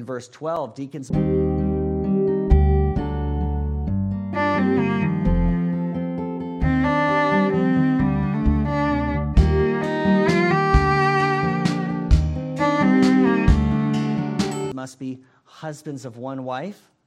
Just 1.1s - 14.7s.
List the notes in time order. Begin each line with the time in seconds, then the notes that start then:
1.13 D#2 D#3 G3 C4 D#4 G4
1.58 G3
2.04 G3
2.27 D#4
2.50 D2 D3 G4
2.95 D2 D3 F#3 D4 F#4 A4
3.41 F#3
3.87 G1 G2
4.11 A#3
4.33 D4 F4
4.54 G3 A#3 C4
4.77 D3 A#3
5.01 D#3 F3
5.25 F1 F3 C4 F4 A4
5.48 F4
5.73 A4
5.94 C4 F4
6.18 A4
6.40 A4
6.62 D#2 D#3 C4
6.84 C4 D4
7.08 G4
7.31 G3 C4
7.53 F3 C4
7.76 D#3
7.99 D2 D3 G3
8.22 D4
8.34 A3
8.44 D2 D3
8.68 D4
8.91 C3
9.14 D3
9.36 D#2 D#3 G3 A#3 F4 G4, kick, ride
9.59 A#3
9.82 D#4 F4, ride
10.05 G3 A#3
10.27 F3 F4, snare, ride
10.50 D#3 G4
10.73 D2 D3, kick, ride
10.96 A#3
11.19 D4, ride
11.42 F3 A#3
11.65 D4, snare, ride
11.90 D4
12.11 D#2 D#3, kick, ride
12.35 C4
12.56 D4 D#4, ride
12.80 G3 C4
13.02 G4, snare, ride
13.26 A#3 D#4
13.47 D2 D3 A3, kick, ride
13.71 D4
13.93 F#4, ride
14.17 F#3 D4
14.39 G4, snare, ride
14.51 A4
14.64 F#4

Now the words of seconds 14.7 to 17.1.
must be husbands of one wife,